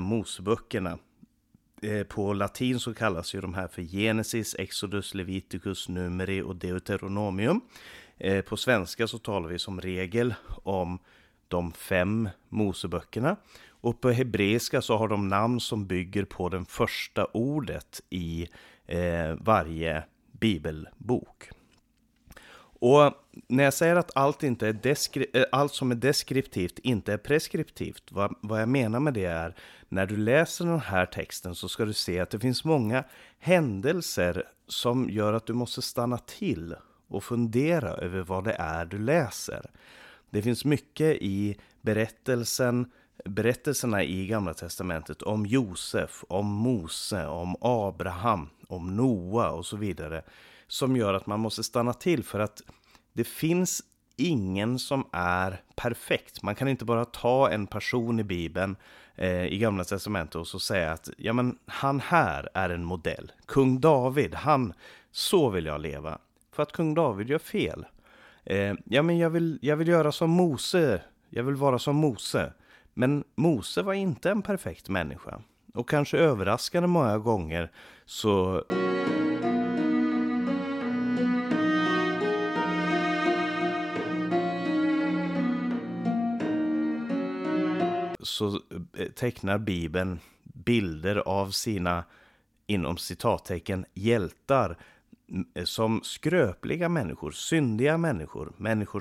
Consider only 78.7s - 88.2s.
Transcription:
78.70 78.91 B1 medium
78.70 86.36 D#3 medium
78.70 81.35 B3 medium
78.70 79.42 C#4 medium
78.70 78.97 F#4 medium
78.70 81.35 A#4 medium
79.07 79.88 B1 loud
79.07 79.32 D#4 medium
79.07 frame drum medium
79.42 80.48 B3 medium
79.42 79.67 F4 medium
79.77 80.28 D#4 medium
80.11 80.66 F#2 medium
80.11 frame drum soft
80.47 80.97 C#4 medium
80.47 80.83 C#4 medium
80.81 81.36 B1 medium
80.81 81.50 B3 medium
80.81 frame drum soft
81.16 81.42 B3 medium
81.51 82.33 A#1 medium
81.51 82.17 D#4 loud
81.51 81.76 D#4 medium
81.51 86.36 A#4 medium
81.51 83.94 F5 medium
81.51 frame drum medium
81.86 82.11 F#4 medium
82.21 84.27 D#4 loud
82.21 82.46 G#4 medium
82.56 83.10 F2 medium
82.56 82.81 A#4 medium
82.56 frame drum soft
82.90 83.16 F4 medium
83.26 83.80 A#1 medium
83.26 83.51 F4 medium
83.26 frame drum medium
83.61 83.86 F4 medium
83.95 84.77 A#1 loud
83.95 84.21 D#4 medium
83.95 86.38 D#4 medium
83.95 frame drum medium
84.31 85.37 C#4 medium
84.31 84.56 F4 medium
84.65 85.16 D#4 medium
84.65 frame drum soft
85.01 85.55 F2 medium
85.01 frame drum soft
85.35 85.71 B3 medium
85.35 85.86 C#4 medium
85.70 86.25 A#1 medium
85.70 86.40 A#3 medium
85.70 frame drum medium
86.05 86.30 A#3 medium
86.05 frame drum soft
86.40 87.22 D#2 medium
86.40 87.11 A#3 medium
86.40 86.91 D#4 medium
86.40 frame drum medium
86.76 frame drum soft
87.09 88.15 F#3 medium
87.09 87.35 C#4 medium
87.45 87.99 A#1 medium
87.45 87.70 D#4 medium
87.80 88.05 F4 medium
87.80 frame drum medium

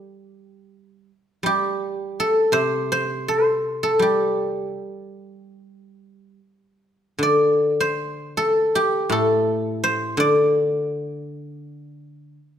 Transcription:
0.00 1.09 G3 soft
0.00 1.32 G4 medium
0.00 0.80 A4 medium
0.00 0.24 C5 medium
1.43 3.63 G3 medium
1.43 3.81 G4 medium
2.20 3.83 A4 medium
2.52 4.76 C3 medium
2.52 2.91 C5 medium
2.92 3.28 C5 medium
3.28 5.26 C5 medium
3.83 6.02 A4 medium
3.99 6.38 G3 medium
3.99 6.38 G4 medium
7.19 9.47 D3 soft
7.23 9.07 D5 medium
7.80 9.79 C5 medium
8.37 9.12 A4 medium
8.75 11.11 G4 medium
9.10 10.19 A2 medium
9.10 11.31 A4 medium
9.84 11.82 C5 medium
10.17 12.38 D3 medium
10.17 12.04 D5 medium

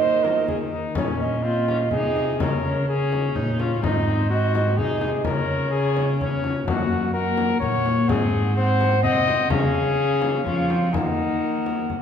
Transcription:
0.00 0.74 D#3 medium
0.00 0.74 A#3 medium
0.00 0.25 C5 medium
0.00 0.47 D#5 medium
0.23 0.47 A#4 medium
0.23 frame drum medium
0.48 0.59 G#4 medium
0.48 frame drum soft
0.72 0.97 D#4 medium
0.95 1.93 A#2 medium
0.95 1.46 A#3 soft
0.95 1.45 C#4 medium
0.95 1.19 C#5 medium
0.95 frame drum medium
1.21 2.37 D#5 medium
1.43 1.68 C4 medium
1.43 1.91 F4 medium
1.68 1.76 C#4 medium
1.68 frame drum soft
1.91 2.41 C3 medium
1.91 2.38 D#4 medium
1.91 2.42 G#4 medium
1.91 frame drum soft
2.16 frame drum soft
2.39 3.35 C#3 medium
2.39 2.86 C#4 soft
2.39 2.88 A#4 medium
2.39 2.63 C#5 medium
2.39 frame drum medium
2.64 3.81 C#5 medium
2.87 3.37 C#4 medium
2.87 3.35 G#4 medium
3.12 frame drum soft
3.35 3.82 A#2 medium
3.35 3.62 D#4 medium
3.35 frame drum soft
3.58 3.84 C#4 medium
3.58 3.81 F4 medium
3.58 frame drum soft
3.82 4.80 G#2 medium
3.82 4.05 C4 medium
3.82 4.29 D#4 medium
3.82 4.29 D#5 medium
3.82 frame drum medium
4.06 4.76 C4 medium
4.30 4.79 F#4 medium
4.30 4.54 D#5 medium
4.55 5.27 D#5 medium
4.55 frame drum medium
4.78 5.26 C3 medium
4.78 5.00 D#4 medium
4.78 5.23 G#4 medium
4.78 frame drum soft
5.01 5.09 D#4 medium
5.01 frame drum soft
5.24 6.66 C#3 medium
5.24 6.17 C#4 medium
5.24 5.70 A#4 medium
5.24 5.32 D#5 medium
5.24 frame drum medium
5.31 5.73 C#5 medium
5.71 6.18 G#4 medium
5.71 6.19 C#5 medium
5.97 frame drum soft
6.18 6.65 C#4 medium
6.18 6.67 C#5 medium
6.18 frame drum soft
6.44 frame drum soft
6.66 7.57 F#2 medium
6.66 7.12 A#3 medium
6.66 7.10 F#4 medium
6.66 7.11 F#5 medium
6.66 frame drum medium
7.13 7.61 A#3 medium
7.13 7.59 A#4 medium
7.13 7.60 F#5 medium
7.38 frame drum medium
7.60 8.10 A#2 medium
7.60 8.10 A#3 medium
7.60 8.10 C#5 medium
7.60 7.87 F#5 medium
7.60 frame drum medium
7.86 frame drum soft
8.08 9.05 G#2 medium
8.08 8.55 C4 medium
8.08 8.56 G#4 medium
8.08 8.55 F#5 medium
8.08 frame drum medium
8.56 9.02 C4 medium
8.56 9.02 C5 medium
8.56 9.02 F#5 medium
8.81 frame drum soft
9.03 9.49 C3 medium
9.03 9.52 C4 medium
9.03 9.50 D#5 loud
9.03 9.52 F#5 medium
9.03 frame drum soft
9.27 frame drum medium
9.50 10.44 C#3 medium
9.50 10.46 C#4 medium
9.50 10.44 G#4 medium
9.50 10.46 F5 medium
9.50 frame drum medium
10.22 frame drum medium
10.44 10.95 F3 medium
10.44 10.72 C#4 medium
10.44 10.91 F4 medium
10.44 10.95 F5 medium
10.44 frame drum soft
10.70 10.95 C4 medium
10.70 frame drum soft
10.92 12.01 D#3 medium
10.92 12.01 A#3 medium
10.92 12.01 D#4 medium
10.92 10.98 G#5 soft
10.92 frame drum medium
10.97 12.01 F#5 soft
11.66 frame drum soft
11.90 frame drum soft

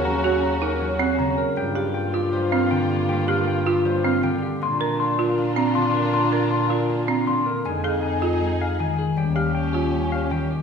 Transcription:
0.00 1.46 D#2 medium
0.00 1.18 C#3 medium
0.00 1.30 A#3 medium
0.00 1.34 C#4 medium
0.00 1.34 F#4 medium
0.00 0.11 A#4 medium
0.05 0.80 F#3 medium
0.05 0.24 A#5 medium
0.24 0.49 F#4 medium
0.24 0.43 F#5 medium
0.43 0.68 A#5 medium
0.62 0.87 D#4 medium
0.62 0.87 A#4 medium
0.80 1.59 F#3 medium
0.80 1.06 C#5 medium
0.99 1.25 C4 medium
0.99 1.18 F#5 medium
1.19 1.59 C#3 medium
1.19 1.44 A#5 medium
1.38 1.63 A#4 medium
1.56 4.49 G2 medium
1.56 2.32 G3 medium
1.56 4.38 A#3 medium
1.56 4.38 F4 medium
1.56 1.82 G5 medium
1.75 2.01 G4 medium
1.75 2.01 F5 medium
1.94 2.20 G5 medium
2.14 2.39 F4 medium
2.14 2.39 G4 medium
2.33 3.08 G3 medium
2.33 2.58 C5 medium
2.52 2.77 C4 medium
2.52 2.71 F5 medium
2.71 4.22 D3 medium
2.71 2.96 G5 medium
2.91 3.15 G4 medium
3.09 3.84 G3 medium
3.09 3.28 G5 medium
3.28 3.53 G4 medium
3.28 3.47 F5 medium
3.48 3.72 G5 medium
3.66 3.91 F4 medium
3.66 3.91 G4 medium
3.85 4.62 G3 medium
3.85 4.10 C5 medium
4.04 4.29 C4 medium
4.04 4.23 F5 medium
4.23 4.62 D3 medium
4.23 4.48 G5 medium
4.42 4.67 G4 medium
4.60 7.53 A#2 medium
4.60 5.37 A#3 medium
4.60 7.42 D4 medium
4.60 7.42 F4 medium
4.60 4.80 C6 medium
4.80 5.05 A#4 medium
4.80 5.00 A#5 medium
5.00 5.24 C6 medium
5.19 5.43 F4 medium
5.19 5.43 A#4 medium
5.38 6.12 A#3 medium
5.56 5.81 C4 medium
5.56 5.75 A#5 medium
5.75 7.26 D3 medium
5.75 6.00 C6 medium
5.94 6.19 A#4 medium
6.13 6.88 A#3 medium
6.13 6.32 C6 medium
6.32 6.57 A#4 medium
6.32 6.51 A#5 medium
6.51 6.76 C6 medium
6.70 6.95 F4 medium
6.70 6.95 A#4 medium
6.90 7.67 A#3 medium
7.08 7.33 C4 medium
7.08 7.27 A#5 medium
7.27 7.66 D3 medium
7.27 7.52 C6 medium
7.46 7.71 A#4 medium
7.64 9.05 F2 medium
7.64 8.40 G#3 medium
7.64 8.93 D#4 medium
7.64 8.94 D#4 medium
7.64 8.94 G#4 medium
7.64 7.83 G#5 medium
7.84 8.09 G#4 medium
7.84 8.03 F5 medium
8.03 8.28 G#5 medium
8.22 8.47 F4 medium
8.22 8.47 G#4 medium
8.41 9.18 G#3 soft
8.61 8.80 F5 soft
8.79 9.18 D#3 medium
8.79 9.04 G#5 medium
8.99 9.23 G#4 medium
9.16 10.57 D#2 medium
9.16 9.92 G3 medium
9.16 10.46 C#4 medium
9.16 10.46 G4 medium
9.16 9.35 G5 medium
9.36 9.60 G4 soft
9.36 9.54 F5 medium
9.55 9.79 G5 soft
9.73 9.99 F4 soft
9.73 9.98 G4 medium
9.93 10.63 G3 soft
10.12 10.31 F5 soft
10.31 10.63 D#3 medium
10.31 10.56 G5 medium
10.51 10.63 G4 soft

